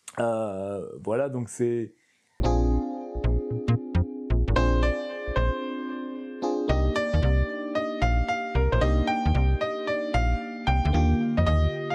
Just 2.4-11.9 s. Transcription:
2.43 fm bass A#1, fm electric piano C4 D4 F4 G#4
3.15 fm bass A#1
3.24 fm bass A#1
3.50 fm bass A#2
3.68 fm bass A#2
3.95 fm bass F2
4.30 fm bass A#1
4.48 fm bass G#1
4.56 fm bass A#1, fm electric piano C4 D4 F4 G#4, grand piano C5
4.83 grand piano D5
5.27 fm bass A#1
5.36 fm bass A#1, grand piano C5
6.42 fm electric piano C4 D4 F4 G#4
6.68 fm bass C2, fm electric piano A#3 D4 D#4 G4, grand piano D#5
6.96 grand piano D5
7.13 fm bass D#2
7.22 fm bass C2
7.75 grand piano D#5
8.02 fm bass A#1, grand piano F5
8.28 grand piano F5
8.55 fm bass C2, grand piano A#4
8.72 fm bass A#1, grand piano C5
8.80 fm bass C2, fm electric piano A#3 D4 D#4 G4, grand piano D#5
9.07 grand piano G5
9.25 fm bass D#2
9.35 fm bass C2
9.61 grand piano D#5
9.87 grand piano D5
10.14 fm bass A#1, grand piano F5
10.67 fm bass C2, grand piano G5
10.85 fm bass D2
10.93 fm bass D#2, fm electric piano D3 A#3 F4 G4
11.37 fm bass F2, grand piano D#5
11.46 fm bass D#2, grand piano D#5
11.90 grand piano F5

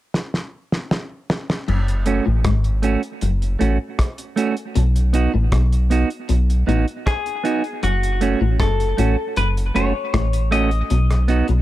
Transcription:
0.14 snare
0.34 snare
0.72 snare
0.91 snare
1.30 snare
1.50 snare
1.68 sub bass F#1, clean electric guitar F#2, crash
1.88 closed hi-hat
2.06 clean electric guitar A3 C#4 F#4, closed hi-hat
2.26 sub bass A1, clean electric guitar A2
2.44 sub bass G#1, clean electric guitar G#2, kick, cross-stick, closed hi-hat
2.64 closed hi-hat
2.82 clean electric guitar A3 C#4 F#4, closed hi-hat
3.03 closed hi-hat
3.21 sub bass F#1, clean electric guitar F#2, closed hi-hat
3.42 closed hi-hat
3.59 sub bass A1, clean electric guitar A2 A3 C#4 F#4, closed hi-hat
3.99 kick, cross-stick, closed hi-hat
4.18 closed hi-hat
4.36 clean electric guitar A3 C#4 F#4, closed hi-hat
4.57 closed hi-hat
4.75 sub bass B1, clean electric guitar B2, closed hi-hat
4.96 closed hi-hat
5.13 clean electric guitar B3 D#4 F#4, closed hi-hat
5.34 sub bass A1, clean electric guitar A2
5.52 sub bass B1, clean electric guitar B2, kick, cross-stick, closed hi-hat
5.73 closed hi-hat
5.90 clean electric guitar B3 D#4 F#4, closed hi-hat
6.10 closed hi-hat
6.29 sub bass B1, clean electric guitar B2, closed hi-hat
6.50 closed hi-hat
6.67 sub bass A1, clean electric guitar A2 B3 D#4 F#4, closed hi-hat
6.88 closed hi-hat
7.07 clean electric guitar G#4, kick, cross-stick, closed hi-hat
7.26 closed hi-hat
7.44 clean electric guitar B3 D#4 F#4, closed hi-hat
7.64 closed hi-hat
7.83 sub bass F#1, clean electric guitar F#2 F#4, closed hi-hat
8.03 closed hi-hat
8.21 clean electric guitar A3 C#4 F#4, closed hi-hat
8.41 sub bass A1, clean electric guitar A2
8.60 sub bass F#1, clean electric guitar F#2 A4, kick, cross-stick, closed hi-hat
8.80 closed hi-hat
8.97 sub bass A1, clean electric guitar A2 A3 C#4 F#4, closed hi-hat
9.36 sub bass F#1, clean electric guitar F#2 B4, closed hi-hat
9.57 closed hi-hat
9.75 sub bass F#1, clean electric guitar F#2 A3 C#4 F#4 C#5, closed hi-hat
9.94 muted clean electric guitar stroke
10.14 sub bass A1, clean electric guitar A2, kick, cross-stick, closed hi-hat
10.33 closed hi-hat
10.51 clean electric guitar A3 C#4 F#4 D#5, closed hi-hat
10.71 closed hi-hat
10.90 sub bass B1, clean electric guitar B2, closed hi-hat
11.10 cross-stick, closed hi-hat
11.28 clean electric guitar B3 D#4 F#4, closed hi-hat
11.48 sub bass B1, clean electric guitar B2, closed hi-hat

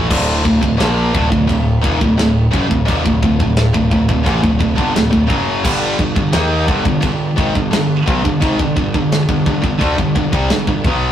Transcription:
0.09 picked electric bass D1, distorted electric guitar D2 A2 D3, kick, crash, china
0.43 picked electric bass D1, distorted electric guitar D2 A2, kick
0.61 picked electric bass D1, distorted electric guitar D2 A2, kick
0.77 picked electric bass A#1, distorted electric guitar A#2 F3 A#3, snare, china
1.13 picked electric bass D1, distorted electric guitar D2 A2, kick
1.30 picked electric bass D1, distorted electric guitar D2 A2, kick
1.47 picked electric bass D1, distorted electric guitar D2 A2, kick, china
1.82 picked electric bass D#1, distorted electric guitar D#2 A#2, kick
2.00 picked electric bass D1, distorted electric guitar D2 A2, kick
2.17 picked electric bass D1, distorted electric guitar D2 A2, snare, china
2.51 picked electric bass F#1, distorted electric guitar F#2 C#3, kick
2.68 picked electric bass D1, distorted electric guitar D2 A2, kick
2.85 picked electric bass D#1, distorted electric guitar D#2 A#2, kick
2.89 china
3.04 picked electric bass D1, distorted electric guitar D2 A2, kick
3.22 picked electric bass D1, distorted electric guitar D2 A2, kick
3.39 picked electric bass D1, distorted electric guitar D2 A2, kick
3.56 snare, china
3.74 picked electric bass D1, distorted electric guitar D2 A2, kick
3.91 picked electric bass D1, distorted electric guitar D2 A2, kick
4.09 picked electric bass D1, distorted electric guitar D2 A2, kick
4.24 picked electric bass A1, distorted electric guitar A2 E3, kick, china
4.42 picked electric bass D1, distorted electric guitar D2 A2, kick
4.60 picked electric bass D1, distorted electric guitar D2 A2, kick
4.76 picked electric bass G1, distorted electric guitar G2 D3, kick
4.95 picked electric bass D1, distorted electric guitar D2 A2, snare, china
5.10 picked electric bass D1, distorted electric guitar D2 A2, kick
5.27 picked electric bass F#1, distorted electric guitar F#2 C#3 F#3, kick
5.63 picked electric bass G1, distorted electric guitar G2 D3 G3, kick, china, crash
5.99 picked electric bass G1, distorted electric guitar G2 D3, kick
6.15 picked electric bass G1, distorted electric guitar G2 D3, kick
6.32 picked electric bass D#2, distorted electric guitar D#3 A#3 D#4, snare, china
6.66 picked electric bass G1, distorted electric guitar G2 D3, kick
6.84 picked electric bass G1, distorted electric guitar G2 D3, kick
7.00 picked electric bass G1, distorted electric guitar G2 D3, kick, china
7.36 picked electric bass G#1, distorted electric guitar G#2 D#3, kick
7.54 picked electric bass G1, distorted electric guitar G2 D3, kick
7.71 picked electric bass G1, distorted electric guitar G2 D3, snare, china
8.06 picked electric bass B1, distorted electric guitar B2 F#3, kick
8.23 picked electric bass G1, distorted electric guitar G2 D3, kick
8.41 picked electric bass G#1, distorted electric guitar G#2 D#3, kick, china
8.59 picked electric bass G1, distorted electric guitar G2 D3, kick
8.76 picked electric bass G1, distorted electric guitar G2 D3, kick
8.94 picked electric bass G1, distorted electric guitar G2 D3, kick
9.12 snare, china
9.29 picked electric bass G1, distorted electric guitar G2 D3, kick
9.46 picked electric bass G1, distorted electric guitar G2 D3, kick
9.62 picked electric bass G1, distorted electric guitar G2 D3, kick
9.79 picked electric bass D2, distorted electric guitar D3 A3, kick, china
9.97 picked electric bass G1, distorted electric guitar G2 D3, kick
10.15 picked electric bass G1, distorted electric guitar G2 D3, kick
10.32 picked electric bass C2, distorted electric guitar C3 G3, kick
10.50 picked electric bass G1, distorted electric guitar G2 D3, snare, china
10.67 picked electric bass G1, distorted electric guitar G2 D3, kick
10.85 picked electric bass B1, distorted electric guitar B2 F#3 B3, kick

